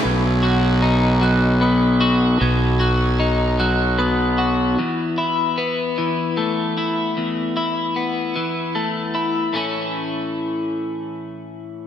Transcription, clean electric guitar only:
X:1
M:6/8
L:1/8
Q:3/8=50
K:Bmix
V:1 name="Clean electric guitar"
B,, F D F, B, F | B,, F D F, B, F | E,, E B, E, A, E | E,, E B, E, A, E |
[A,,E,A,CE]6 |]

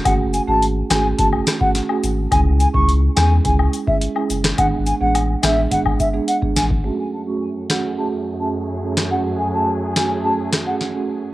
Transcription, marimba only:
X:1
M:4/4
L:1/16
Q:1/4=106
K:F#m
V:1 name="Marimba"
[A,CFG]3 [A,CFG]3 [A,CFG]2 [A,CFG] z2 [A,CFG] z [A,CFG] z2 | [G,CEG]3 [G,CEG]3 [G,CEG]2 [G,CEG] z2 [G,CEG] z [G,CEG] z2 | [G,B,DG]3 [G,B,DG]3 [G,B,DG]2 [G,B,DG] z2 [G,B,DG] z [G,B,DG] z2 | [A,CFG]3 [A,CFG]3 [A,CFG]2 [A,CFG] z2 [A,CFG] z2 [A,CFG] z |
[A,CFG]3 [A,CFG]3 [A,CFG]2 [A,CFG] z2 [A,CFG] z [A,CFG] z2 |]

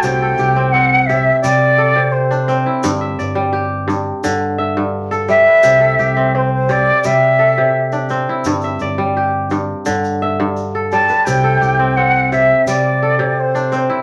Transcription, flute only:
X:1
M:4/4
L:1/16
Q:1/4=86
K:C
V:1 name="Flute"
g4 ^f2 e2 d4 c3 z | z12 z2 e2- | e4 c/2 c/2 c d2 e6 z2 | z12 z2 a2 |
g4 ^f2 e2 d4 c3 z |]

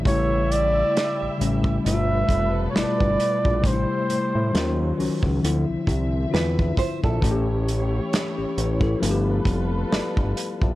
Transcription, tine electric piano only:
X:1
M:4/4
L:1/16
Q:"Swing 16ths" 1/4=67
K:Am
V:1 name="Tine electric piano"
z16 | z16 | z4 z [^CG] [EB] [EA]2 z3 [Ad]2 [Bf] [ea] |]
V:2 name="Tine electric piano"
[^C,G,A,E]4- [C,G,A,E] z [C,G,A,^C]2 [B,,G,A,EF]4 [B,,G,A,E]4 | [C,G,A,DE]4 [_E,_G,_DF]2 [E,G,D_G]2 [=D,=E,F,CE]4 [D,CEF]4 | [E,A,^C^FG]4- [E,A,CFG] z3 [=F,A,B,^FG]4 z4 |]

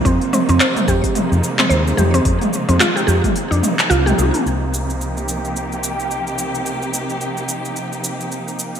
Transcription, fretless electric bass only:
X:1
M:4/4
L:1/16
Q:"Swing 16ths" 1/4=109
K:Cm
V:1 name="Fretless electric bass" clef=bass
F,, z2 F,, z2 F,, z2 F,, z2 E,, z F,, z | F,, z2 F,, z2 F,, z2 F,, z2 C,, z C,, z | C,,16- | C,,16 |]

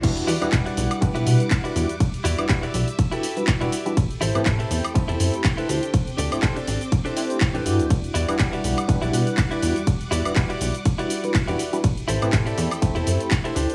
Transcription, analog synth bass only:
X:1
M:4/4
L:1/16
Q:"Swing 16ths" 1/4=122
K:Em
V:1 name="Analog synth bass" clef=bass
E,,2 E,, E,,, E,,,2 B,,, z G,, B,,, B,, z3 E,, z | z E,, E,, z E,,,2 B,,, z6 E,,, z2 | A,,,2 A,,, A,, A,,2 E,, z C,, E,, F,, z3 D,, z | z D,, D,, z D,,,2 A,,, z6 D,,, G,, D,, |
E,,2 E,, z E,,,2 B,,, z G,, B,,, B,, z3 E,, z | z E,, E,, E,,, E,,,2 B,,, z6 E,,, z2 | A,,,2 A,,, A,, A,,2 E,, z C,, E,, F,, z3 D,, z |]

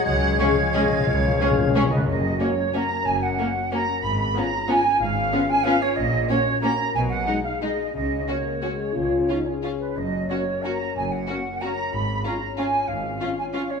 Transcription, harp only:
X:1
M:3/4
L:1/16
Q:1/4=182
K:F#
V:1 name="Harp"
[C,G,Gg] C G C c g c g c G C G, | C, C G C c g c g c G C G, | F,,2 A,2 C2 F2 A2 C2 | F,,2 A,2 C2 F2 A2 C2 |
G,,2 B,2 C2 E2 B2 C2 | G,,2 B,2 C2 E2 B2 C2 | A,,2 A,2 C2 F2 A2 C2 | B,,2 G,2 D2 G2 D2 G,2 |
C,2 G,2 F2 G2 F2 G,2 | C,2 C2 E2 G2 c2 E2 | F,,2 C2 F2 A2 c2 F2 | F,,2 C2 F2 A2 c2 F2 |
G,,2 C2 E2 c2 E2 C2 | G,,2 G,2 E2 c2 E2 C2 |]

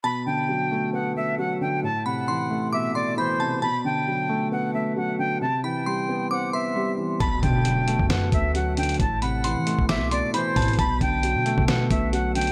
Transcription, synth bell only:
X:1
M:4/4
L:1/8
Q:1/4=134
K:Bphr
V:1 name="Synth bell"
a8 | z b c'2 d' c' b a | a8 | z b c'2 d' c'3 |
a8 | z b c'2 d' c' b a | a8 |]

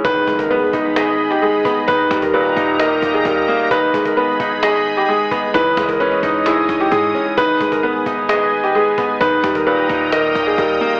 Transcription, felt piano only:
X:1
M:4/4
L:1/8
Q:1/4=131
K:G#m
V:1 name="Felt piano"
D, G, B, D d2 G, B, | D, =G, A,, D d2 G, A, | D, G, B, D d2 G, B, | E, G, C D E2 G, C |
D, G, B, D d2 G, B, | D, =G, A,, D d2 G, A, |]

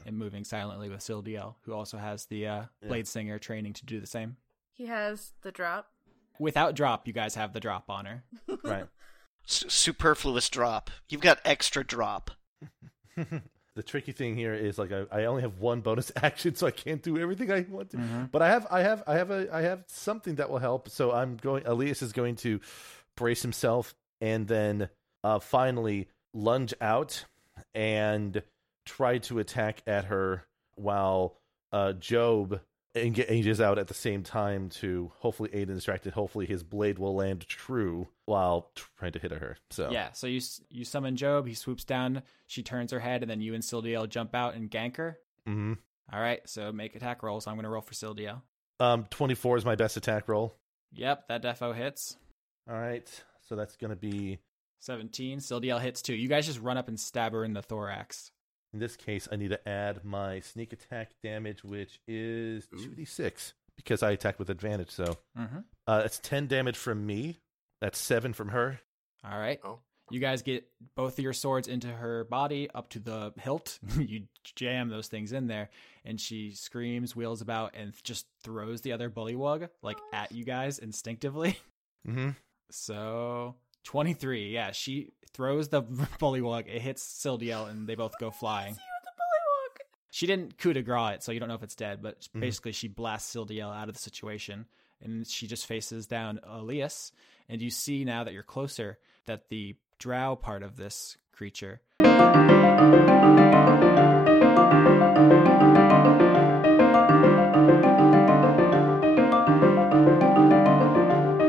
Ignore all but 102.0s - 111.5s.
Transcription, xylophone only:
X:1
M:4/4
L:1/16
Q:1/4=101
K:Cdor
V:1 name="Xylophone"
z d' z4 z g z f c' z4 z | z d' z4 z g z f c' z4 z | z d' z4 z g z f c' z4 z | z d' z4 z g z f c' z4 z |]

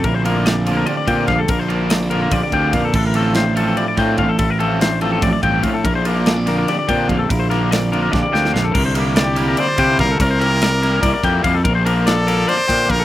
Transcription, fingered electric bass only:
X:1
M:7/8
L:1/16
Q:1/4=145
K:Bblyd
V:1 name="Fingered electric bass" clef=bass
B,,,8 z2 B,,2 B,,,2 | B,,,8 B,,, z D,,2 B,,2 | A,,,8 z2 A,,2 A,,,2 | A,,,8 A,,, z A,,,2 A,,2 |
B,,,8 z2 B,,2 B,,,2 | B,,,8 B,,, z D,,2 B,,,2 | C,,8 z2 C,2 C,,2 | C,,8 C,, z F,,2 F,,2 |
B,,,8 z2 B,,2 B,,,2 |]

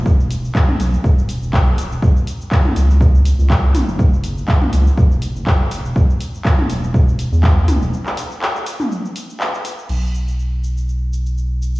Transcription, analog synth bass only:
X:1
M:4/4
L:1/16
Q:"Swing 16ths" 1/4=122
K:F#phr
V:1 name="Analog synth bass" clef=bass
E,,,4 z2 B,,, z D,,,2 E,,, E,,, B,,,2 D,,, E,,, | F,,, z4 z C,,4- C,, C,,3 B,,, F,,,- | F,,,4 z2 C,, z E,,,2 F,,, F,,,3 F,,, E,,, | A,,, z4 z E,,,4- E,,, E,,3 C,, E,,, |
z16 | B,,,16 |]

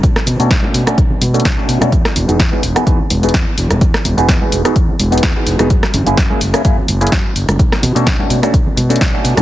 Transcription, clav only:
X:1
M:4/4
L:1/16
Q:"Swing 16ths" 1/4=127
K:E
V:1 name="Clav"
z3 [A,C=DF]2 [A,CDF]2 [A,CDF] z3 [A,CDF]2 [A,CDF]2 [A,CDF] | z3 [B,DFG] z [B,DFG] z [B,DFG] [B,DFG] z2 [B,DFG] z4 | z3 [B,DFG]2 [B,DFG]2 [B,DFG] z3 [B,DFG]2 [B,DFG]2 [B,DFG] | z3 [^A,CEG] z [A,CEG] z [A,CEG] [A,CEG] z2 [A,CEG] z4 |
z3 [A,C=DF]2 [A,CDF]2 [A,CDF] z3 [A,CDF]2 [A,CDF]2 [A,CDF] |]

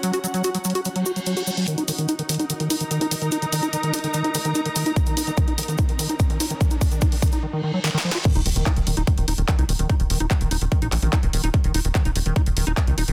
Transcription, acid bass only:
X:1
M:4/4
L:1/16
Q:1/4=146
K:Ebm
V:1 name="Acid bass" clef=bass
G, G G, G, G G, G, G G, G, G G, G, G G, G, | E, E E, E, E E, E, E E, E, E E, E, E E, E, | E E, E, E E, E, E E, E, E E, E, E E, E, E | E, E, E E, E, E E, E, E E, E, E E, E, E E, |
E, E E, E, E E, E, E E, E, E, G, E, E, F, F | E, E E, E, E E, E, E E, E, E E, E, E E, E, | E E, E, E E, E, E E, E, E E, E, E E, E, E | E, E, E E, E, E E, E, E E, E, E E, E, E E, |]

